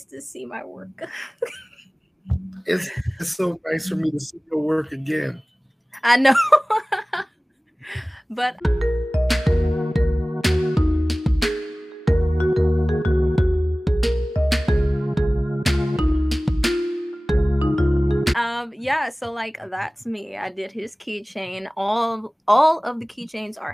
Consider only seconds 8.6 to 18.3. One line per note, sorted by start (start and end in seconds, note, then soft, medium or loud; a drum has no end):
8.65 9.02 A#1 medium
8.65 8.79 G#4 medium
8.65 kick loud
8.65 cross-stick medium
8.81 8.96 A#4 medium
9.14 9.39 B1 loud
9.14 9.28 D#5 medium
9.30 snare loud
9.30 clap medium
9.46 9.71 D#2 loud
9.46 9.92 D#3 medium
9.46 9.92 A#3 medium
9.46 9.92 F#4 medium
9.46 9.61 A#4 loud
9.46 kick loud
9.96 10.20 C#2 loud
9.96 10.41 D#3 medium
9.96 10.41 A#3 medium
9.96 10.41 F#4 medium
9.96 10.10 A#4 medium
9.96 kick medium
10.44 10.57 D#2 medium
10.44 10.75 D#3 medium
10.44 10.75 A#3 medium
10.44 10.58 F#4 medium
10.44 10.75 F#4 medium
10.44 snare loud
10.44 clap medium
10.77 11.14 D#2 medium
10.77 11.23 D#4 loud
10.77 kick loud
11.10 snare medium
11.26 11.38 C#2 medium
11.26 kick loud
11.42 11.88 G#4 medium
11.42 snare loud
11.42 clap medium
12.07 12.44 D#2 loud
12.07 12.53 D#3 medium
12.07 12.53 A#3 medium
12.07 12.53 F#4 loud
12.07 12.22 A#4 medium
12.07 kick loud
12.40 12.54 F#4 medium
12.56 12.93 D#2 medium
12.56 13.02 D#3 medium
12.56 13.02 A#3 medium
12.56 13.02 F#4 medium
12.56 12.71 A#4 medium
12.89 13.03 G#4 medium
13.05 13.30 C#2 medium
13.05 13.35 D#3 medium
13.05 13.35 A#3 medium
13.05 13.19 F#4 medium
13.05 13.36 F#4 medium
13.38 13.75 D#2 loud
13.38 13.52 F#4 medium
13.38 kick loud
13.87 14.24 B1 medium
13.87 14.01 G#4 medium
13.87 kick loud
14.03 14.17 A#4 medium
14.03 snare medium
14.36 14.60 C#2 medium
14.36 14.50 D#5 medium
14.52 snare loud
14.52 clap medium
14.68 14.93 C#2 loud
14.68 15.13 C#3 medium
14.68 15.13 G#3 medium
14.68 15.13 F4 loud
14.68 14.83 G#4 loud
14.68 kick loud
15.17 15.42 B1 medium
15.17 15.62 C#3 medium
15.17 15.62 G#3 medium
15.17 15.62 F4 medium
15.17 15.31 G#4 medium
15.17 kick medium
15.66 15.78 C#2 medium
15.66 15.96 C#3 medium
15.66 15.96 G#3 medium
15.66 15.80 F4 medium
15.66 15.96 F4 medium
15.66 snare loud
15.66 clap medium
15.99 16.36 C#2 loud
15.99 16.45 D#4 medium
15.99 kick medium
16.31 snare medium
16.48 16.60 B1 medium
16.48 kick loud
16.64 17.10 F4 medium
16.64 snare loud
16.64 clap medium
17.29 17.66 C#2 loud
17.29 17.74 C#3 medium
17.29 17.74 G#3 medium
17.29 17.74 F4 loud
17.29 17.43 G#4 medium
17.29 kick loud
17.62 17.76 D#4 medium
17.78 18.15 C#2 medium
17.78 18.23 C#3 medium
17.78 18.23 G#3 medium
17.78 17.92 F4 medium
17.78 18.23 F4 medium
18.11 18.25 G#4 medium
18.27 18.34 B1 loud
18.27 18.34 C#3 medium
18.27 18.34 G#3 medium
18.27 18.34 F4 medium
18.27 snare loud
18.27 clap medium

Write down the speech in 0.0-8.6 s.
to see my work. it's, it's so nice for me to see your work again. I know. but